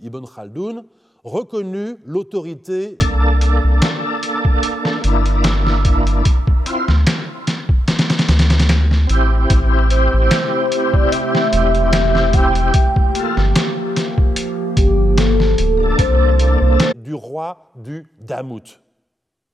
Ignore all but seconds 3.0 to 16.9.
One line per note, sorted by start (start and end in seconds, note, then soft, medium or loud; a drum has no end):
3.00 3.60 C2 loud
3.00 4.98 A#3 medium
3.00 5.00 D4 medium
3.00 5.01 A4 medium
3.00 kick loud
3.00 closed hi-hat medium
3.41 closed hi-hat medium
3.64 3.80 C2 medium
3.82 snare loud
3.82 closed hi-hat medium
4.23 closed hi-hat medium
4.45 kick medium
4.63 closed hi-hat medium
4.85 snare medium
5.02 6.22 G1 medium
5.02 6.22 A#3 medium
5.02 6.24 D4 medium
5.02 closed hi-hat medium
5.08 6.25 E4 loud
5.26 closed hi-hat soft
5.44 snare loud
5.44 closed hi-hat medium
5.67 snare soft
5.85 kick medium
5.85 closed hi-hat medium
6.07 closed hi-hat soft
6.25 kick loud
6.25 closed hi-hat medium
6.47 kick medium
6.66 6.95 C4 medium
6.66 6.96 E4 medium
6.66 6.97 F4 medium
6.66 closed hi-hat medium
6.88 7.05 D2 medium
6.88 snare soft
7.07 snare loud
7.07 closed hi-hat medium
7.47 snare medium
7.47 closed hi-hat medium
7.69 kick medium
7.88 snare medium
7.88 closed hi-hat medium
7.99 snare medium
7.99 closed hi-hat medium
8.10 snare medium
8.10 closed hi-hat medium
8.19 snare medium
8.19 closed hi-hat medium
8.29 9.06 D2 medium
8.29 snare medium
8.29 closed hi-hat medium
8.39 snare medium
8.39 closed hi-hat medium
8.50 snare medium
8.50 closed hi-hat medium
8.60 snare medium
8.60 closed hi-hat medium
8.69 snare loud
8.69 closed hi-hat medium
8.91 snare soft
9.07 9.46 A1 medium
9.07 11.47 C4 medium
9.07 11.49 E4 medium
9.07 closed hi-hat medium
9.13 11.50 G4 medium
9.48 10.08 A1 loud
9.48 12.71 C3 medium
9.48 12.70 A3 medium
9.48 15.94 G4 medium
9.48 kick loud
9.48 closed hi-hat medium
9.90 10.95 C5 medium
9.90 closed hi-hat medium
10.13 10.29 A1 medium
10.31 snare loud
10.31 closed hi-hat medium
10.72 closed hi-hat medium
10.94 11.11 D5 medium
10.94 kick medium
11.11 12.29 E5 loud
11.11 closed hi-hat medium
11.35 snare medium
11.51 12.71 E1 medium
11.51 12.71 C4 medium
11.51 12.73 E4 medium
11.51 closed hi-hat medium
11.57 12.74 G4 loud
11.75 closed hi-hat soft
11.93 snare loud
11.93 closed hi-hat medium
12.15 snare soft
12.33 12.72 G5 loud
12.33 kick medium
12.33 closed hi-hat medium
12.55 closed hi-hat soft
12.74 15.96 F3 medium
12.74 15.95 A#3 medium
12.74 13.52 G5 loud
12.74 kick loud
12.74 closed hi-hat medium
12.96 kick medium
13.15 13.44 A#3 medium
13.15 13.45 F4 medium
13.15 13.46 A4 medium
13.15 closed hi-hat medium
13.37 13.53 G1 medium
13.37 snare soft
13.56 snare loud
13.56 closed hi-hat medium
13.96 snare medium
13.96 closed hi-hat medium
14.18 kick medium
14.36 closed hi-hat medium
14.77 15.55 G1 medium
14.77 15.19 G4 medium
14.77 kick medium
14.77 closed hi-hat medium
15.18 15.97 A4 loud
15.18 snare loud
15.18 closed hi-hat medium
15.40 snare soft
15.58 15.94 D1 medium
15.58 closed hi-hat medium
15.78 16.93 A#3 medium
15.78 16.93 D4 medium
15.83 16.93 A4 medium
15.97 16.57 C2 loud
15.97 16.93 C3 medium
15.97 16.93 A#3 medium
15.97 16.93 E4 medium
15.97 16.57 C5 loud
15.97 kick loud
15.97 closed hi-hat medium
16.39 closed hi-hat medium
16.60 16.78 C2 medium
16.60 16.93 C5 loud
16.80 snare loud
16.80 closed hi-hat medium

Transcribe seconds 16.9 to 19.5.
du roi du Damout.